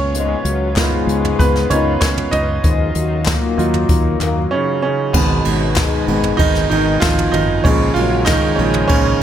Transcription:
Already playing: C#2 C#3 B3 C#4 F4 C#5
0.15 G#2 G#3, closed hi-hat
0.45 C#2 F#2 F#3, closed hi-hat
0.76 G#2 G#3 B3 D#4 F4, kick, snare, clap, closed hi-hat
1.07 C#2, closed hi-hat
1.25 floor tom
1.39 C#2 B3 B4, kick, closed hi-hat
1.56 snare
1.70 C#2 D#3 B3 C#4 D#4 F4 C#5, closed hi-hat, floor tom
2.00 C#2 C#4 C#5, kick, snare, clap, closed hi-hat
2.18 floor tom
2.31 C#2 D#4 D#5, closed hi-hat, floor tom
2.64 D#2 G#2 F#3 G#3 D#4, kick, closed hi-hat
2.95 D#2 F#2 F#3, closed hi-hat
3.25 A#2 A#3, kick, snare, clap, closed hi-hat
3.57 D#2 F#3 D#4 F4, closed hi-hat
3.74 floor tom
3.89 D#2, kick, closed hi-hat
4.20 D#2 A#2 A#3, clap, closed hi-hat, floor tom
4.51 C#3 C#4
4.82 C#3 C#4
5.14 G#1 G#2 B2 D#3 G#3 B3 D#4 B4 G#5, kick, crash
5.45 G#1 F#2 F#3, ride
5.76 G#2 G#3, kick, snare, clap, ride
6.07 G#1 D#3 G#3 B3, ride
6.24 floor tom
6.37 G#1 D#3 D#4, kick, ride
6.55 snare
6.70 G#1 D#3 D#4, ride
7.00 G#1 F3 F4, kick, snare, clap, ride
7.19 floor tom
7.32 G#1 D#3 D#4, floor tom, ride
7.64 A#1 G#2 C#3 F3 G#3 C#4 A#4 G#5, kick, ride
7.94 A#1 F#2 F#3 G#3 F4, ride
8.25 G#2 D#3 G#3 D#4, kick, snare, clap, ride
8.56 A#1 C#3 F3 G#3 C#4, ride
8.74 floor tom
8.88 A#1 C#3 C#4, kick, ride

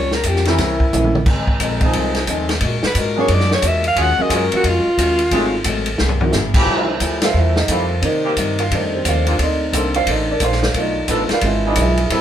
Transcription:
Already playing: C#2 G2 F3 A#3 C#4 C#5
0.11 A#4, snare
0.23 F2 G2 F3, kick, hi-hat pedal, ride
0.28 A#3 C#4 G4
0.36 snare
0.45 E3 A#3 C4 C#4 G4 A#4, snare, ride
0.50 E4
0.58 C2 C3 E3 A#3 C#4, kick, snare, ride
0.80 kick
0.93 A#1 C3 E3 A#3 C4 C#4 E4, hi-hat pedal, mid tom
1.04 mid tom
1.15 mid tom
1.26 G#1 F2 D#3 G#3 C4, kick, crash
1.47 kick
1.60 A#1 F2 D#3 G#3 C4, kick, hi-hat pedal, ride
1.81 F3 G#3 C4 D#4 G#4, kick, ride
1.93 C2 F2 D#3 G#3 C4, kick, ride
2.15 snare, ride
2.27 D#2 F2 D#3 F3 G#3 C4 D#4 G#4, kick, hi-hat pedal, ride
2.49 snare, ride
2.60 A#2 G#3 D4, kick, ride
2.65 F#4
2.83 muted upright bass stroke, snare
2.87 B4
2.95 G#2 A#2 G#3 D4 F#4, kick, hi-hat pedal, ride
3.00 A#4
3.16 F#3 A#3 C#4 D4 G#4
3.20 C#5
3.28 F#2 A#2 G#3 D4 F#4, kick, ride
3.34 D5
3.40 snare
3.51 C#5, snare
3.62 E2 A#2 G#3 D4 F#4, kick, hi-hat pedal, ride
3.67 E5
3.84 F5, ride
3.95 D#2 D#3 F#3 G#3 C#4 F4 F#4 G#4, kick, ride
4.01 F#5
4.18 F#3 A#3 C#4 F4 G#4 D#5, muted upright bass stroke
4.30 F#2 D#3 F#3 G#3 C#4 F4 F#4 G#4, kick, hi-hat pedal, ride
4.37 A#4
4.52 F#3 A#3 C#4 F4 A#4, muted upright bass stroke, ride
4.56 F#4
4.63 F2 D#3 G#3 C#4 F#4, kick, ride
4.69 F4
4.86 muted upright bass stroke
4.98 D#2 D#3 G#3 C#4 F#4, kick, hi-hat pedal, ride
5.18 ride
5.31 G#1 G#2 F#3 A3 C4 D#4 G#4, kick, ride
5.64 A1 G#2 F#3 A3 C4, kick, hi-hat pedal, ride
5.86 ride
5.98 C2 C3 A#3 E4 G#4, snare
6.09 floor tom
6.21 E3 A#3 C4 D#4 F#4, floor tom
6.32 G#1 C3 A#3 E4 G#4, snare, hi-hat pedal
6.54 F3 A3 E4 G4, kick, crash
6.66 C2 F3 A3 E4 G4 E5, kick
6.71 E4 A4 C5
7.00 D2 F3 A3 E4 G4, kick, hi-hat pedal, ride
7.22 G3 A3 F4 A4 C5 E5 F5, snare, ride
7.34 E2 F3 A3 E4 G4 A4 E5, kick
7.38 E4
7.56 D#4 D#5, snare
7.68 F2 F3 A3 E4 F4 G4 A4 C5 F5, kick, hi-hat pedal, ride
8.01 C3 D#3 A#3 D#4 D5, kick, ride
8.05 D#4 G4 A#4 C5 D#5
8.24 D#3 A#3 C4 G4
8.37 G2 C3 A#3 D#4 G4, kick, hi-hat pedal, ride
8.58 F4 F5, ride
8.71 F2 D#3 G3 A3 D4 D#5, kick, ride
8.75 D#4 A4 C5
8.95 C4 G4 A4 C5
9.05 D#2 F2 D#3 A3 D4 F5, kick, hi-hat pedal, ride
9.09 F4 C5 D5
9.26 D3 A#3 C4 F4, ride
9.39 D2 A3 A#3 C4 D4 A4 C5 D5, kick, ride
9.43 D#4 D#5
9.73 C2 D3 A#3 C4 D4 A4 C5, kick, hi-hat pedal, ride
9.94 F4 C5 D5 F5, ride
10.07 A1 A#3 D4 A4 C5 D#5, kick, ride
10.11 D#4
10.30 D4 A4 A#4 D5
10.40 A#1 A#3 D4 A4 C5, kick, hi-hat pedal, ride
10.44 F4 C5 D5 F5
10.52 snare
10.63 snare
10.74 B1 B2 A3 D4 F4 D5, kick, ride
10.79 D#4 D#5
11.08 A1 B2 F3 A3 B3 D4 F4 A4, kick, hi-hat pedal, ride
11.29 D5 F5, muted upright bass stroke, snare, ride
11.33 F4 B4
11.41 G#1 E3 G#3 D4 F4, kick, ride
11.46 E4 G#4 B4 E5
11.65 F3 D4 D#4 E4 G#4 D#5
11.75 B1 E3 G#3 D4 F4, kick, hi-hat pedal, ride
11.81 E4 G#4 B4 E5
11.97 ride
12.10 A1 A2 G3 C4 E4 A4, kick, ride

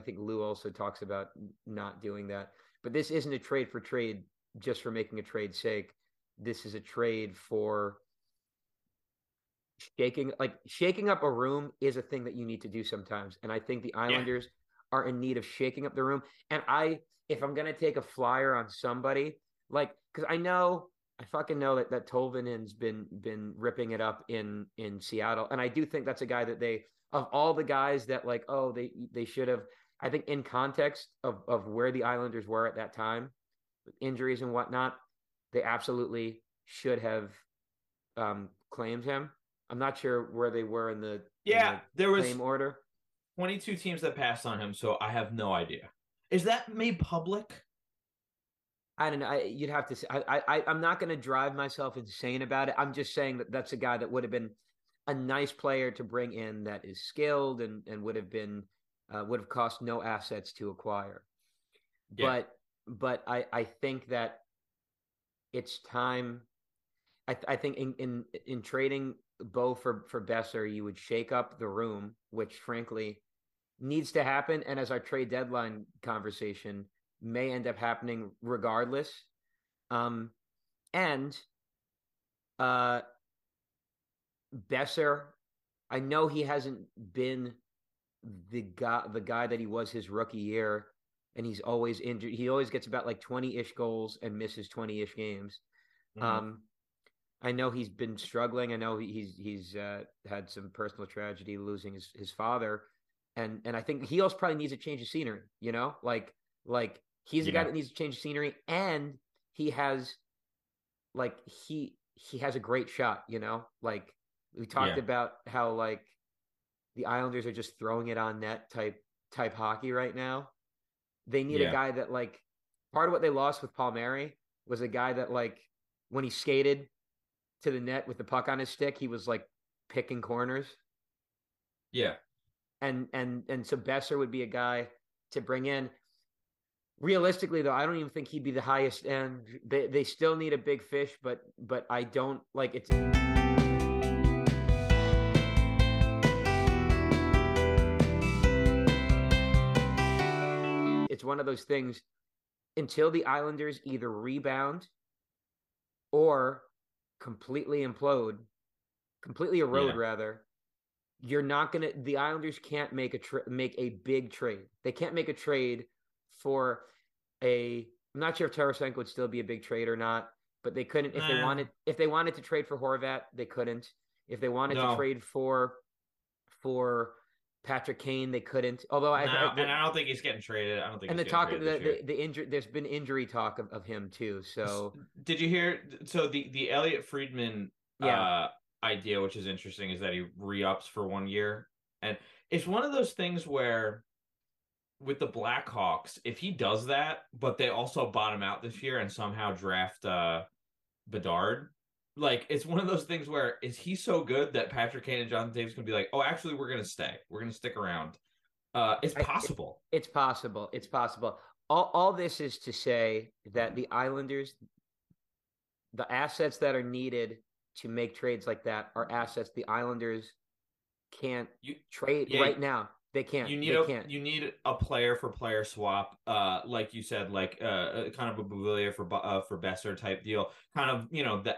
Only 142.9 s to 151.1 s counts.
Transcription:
Already playing: C3 G3 E4 G4 A4
142.91 B1 B3, kick, closed hi-hat
143.13 C2 C3 A4, kick, closed hi-hat
143.35 C2 B3 G4, kick, closed hi-hat
143.58 C2 G4, snare, closed hi-hat
143.80 C2 B3, closed hi-hat
144.02 C2 E4, closed hi-hat
144.24 C3 B3, kick, closed hi-hat
144.46 C2 E4, snare, closed hi-hat
144.68 G1 B3, kick, open hi-hat
144.90 A1 A2 E4 B4, kick, crash
145.13 A1, kick, closed hi-hat
145.34 A1 E4 C5, snare, closed hi-hat
145.57 A1 C4, kick, closed hi-hat
145.79 A1 C5, kick, closed hi-hat
146.01 A2 C4, kick, closed hi-hat
146.23 A1 B3 B4, snare, closed hi-hat
146.45 F#1 E4 G4, open hi-hat
146.67 E1 E2 E4 F#4, kick, closed hi-hat
146.89 E1 D4 E4, kick, closed hi-hat
147.11 E1 E4, snare, closed hi-hat
147.33 E1 G3 G4, kick, closed hi-hat
147.56 E1 D4 B4, closed hi-hat
147.78 E2 G3, kick, closed hi-hat
148.00 E1 D4, snare, closed hi-hat
148.21 B1 E4, open hi-hat
148.43 C2 C3 E4 B4, kick, closed hi-hat
148.66 C2 C4, kick, closed hi-hat
148.87 C2 E4 C5, snare, closed hi-hat
149.09 C2 G3, kick, closed hi-hat
149.31 C2 C4 C5, kick, closed hi-hat
149.54 C3 G3, kick, closed hi-hat
149.75 C2 C4 B4, snare, closed hi-hat
149.97 C2 E4 G4, open hi-hat
150.19 D3 E4 F#4
150.42 D4
150.64 E4
150.86 A3

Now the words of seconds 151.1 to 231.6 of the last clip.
it's one of those things until the Islanders either rebound or completely implode, completely erode Yeah. rather. You're not gonna. The Islanders can't make a tra- make a big trade. They can't make a trade for a. I'm not sure if Tarasenko would still be a big trade or not, but they couldn't if they wanted. If they wanted to trade for Horvat, they couldn't. If they wanted No. to trade for for Patrick Kane, they couldn't. Although I, No, I- and I don't think he's getting traded. I don't think. and the talk the traded this year. the, the injury there's been injury talk of, of him too so Did you hear? So the the Elliotte Friedman Yeah. uh, idea, which is interesting, is that he re ups for one year, and it's one of those things where with the Blackhawks, if he does that, but they also bottom out this year and somehow draft uh Bedard, like it's one of those things where is he so good that Patrick Kane and Jonathan Toews can be like, oh, actually, we're gonna stay, we're gonna stick around. Uh, it's I- possible. it's possible. It's possible. All, all this is to say that the islanders the assets that are needed to make trades like that are assets the islanders can't You- trade Yeah, right now they can't you need they a can't you need a player for player swap, uh, like you said, like uh, uh, kind of a Beauvillier for uh, for Boeser type deal, kind of you know the